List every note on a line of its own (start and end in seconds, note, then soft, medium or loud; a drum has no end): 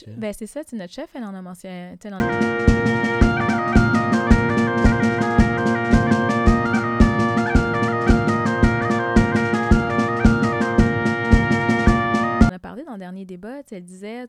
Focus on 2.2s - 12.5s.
2.20 12.49 A#2 medium
2.20 12.49 A#3 medium
2.20 2.29 C5 medium
2.29 3.22 A#4 medium
2.29 snare soft
2.41 snare medium
2.59 snare soft
2.68 concert bass drum medium
2.68 snare loud
2.86 snare medium
2.95 snare soft
3.03 snare medium
3.12 snare soft
3.21 3.37 F5 loud
3.21 concert bass drum medium
3.21 snare medium
3.37 3.49 D5 loud
3.37 3.40 G5 loud
3.37 snare soft
3.49 3.53 G5 medium
3.49 snare medium
3.53 3.58 F5 medium
3.58 3.72 D#5 loud
3.67 snare soft
3.72 3.95 F5 loud
3.72 3.76 G5 loud
3.72 concert bass drum medium
3.72 snare loud
3.94 4.13 D#5 loud
3.94 snare medium
4.12 4.27 C5 medium
4.12 snare medium
4.27 4.50 A#4 loud
4.27 4.31 D5 loud
4.27 concert bass drum medium
4.27 snare loud
4.48 4.67 D5 medium
4.48 snare soft
4.57 snare medium
4.67 4.85 C5 medium
4.84 4.92 A#4 loud
4.84 concert bass drum medium
4.84 snare loud
4.92 5.00 C5 medium
5.00 5.18 A#4 medium
5.00 snare medium
5.12 snare soft
5.18 5.40 G#4 medium
5.18 5.22 C5 medium
5.18 snare medium
5.30 snare soft
5.38 5.57 A#4 loud
5.38 concert bass drum medium
5.38 snare medium
5.57 5.75 C5 medium
5.57 snare soft
5.66 snare medium
5.75 5.93 A#4 medium
5.84 snare soft
5.93 6.07 C5 medium
5.93 concert bass drum medium
5.93 snare loud
6.07 6.29 C5 medium
6.07 6.11 D5 medium
6.11 snare medium
6.29 6.47 D5 medium
6.29 snare medium
6.47 6.65 D#5 loud
6.47 concert bass drum medium
6.47 snare medium
6.65 6.73 F5 loud
6.65 snare soft
6.73 6.78 G5 medium
6.73 snare medium
6.78 6.84 F5 medium
6.84 7.01 D#5 medium
7.00 7.37 D5 loud
7.00 concert bass drum medium
7.00 snare loud
7.19 snare medium
7.37 7.46 F5 medium
7.37 snare medium
7.46 7.50 A5 medium
7.46 snare soft
7.50 7.55 G5 medium
7.55 7.74 F5 loud
7.55 concert bass drum medium
7.55 snare medium
7.73 7.88 D5 medium
7.73 snare soft
7.82 snare medium
7.88 7.92 F5 medium
7.92 8.07 D#5 medium
8.00 snare soft
8.07 8.29 F5 medium
8.07 8.10 G5 medium
8.07 concert bass drum medium
8.07 snare loud
8.27 8.46 D#5 loud
8.27 snare medium
8.45 8.64 C5 medium
8.45 snare medium
8.63 8.81 A#4 medium
8.63 concert bass drum soft
8.63 snare medium
8.81 8.85 D5 medium
8.81 8.90 D#5 medium
8.81 snare soft
8.90 8.99 D5 medium
8.90 snare medium
8.99 9.16 C5 medium
9.16 9.32 A#4 medium
9.16 concert bass drum medium
9.16 snare loud
9.32 9.36 C5 medium
9.32 snare medium
9.36 9.53 A#4 medium
9.44 snare soft
9.53 9.72 G#4 medium
9.53 snare medium
9.62 snare soft
9.71 9.90 F5 loud
9.71 concert bass drum medium
9.71 snare medium
9.89 10.08 D5 medium
9.89 snare soft
9.98 snare medium
10.08 10.20 D#5 medium
10.16 10.25 G5 medium
10.16 snare soft
10.25 10.44 F5 loud
10.25 concert bass drum medium
10.25 snare loud
10.42 10.52 D#5 medium
10.42 snare medium
10.52 10.62 D5 medium
10.60 10.72 C5 medium
10.60 snare medium
10.72 10.79 C5 medium
10.78 11.87 A#4 medium
10.78 concert bass drum medium
10.78 snare medium
11.05 snare medium
11.24 snare soft
11.33 concert bass drum medium
11.33 snare loud
11.51 snare medium
11.59 snare soft
11.69 snare medium
11.78 snare soft
11.87 12.23 D5 loud
11.87 concert bass drum medium
11.87 snare medium
12.14 snare medium
12.23 12.41 D#5 loud
12.41 12.49 F5 loud
12.41 concert bass drum medium
12.41 snare loud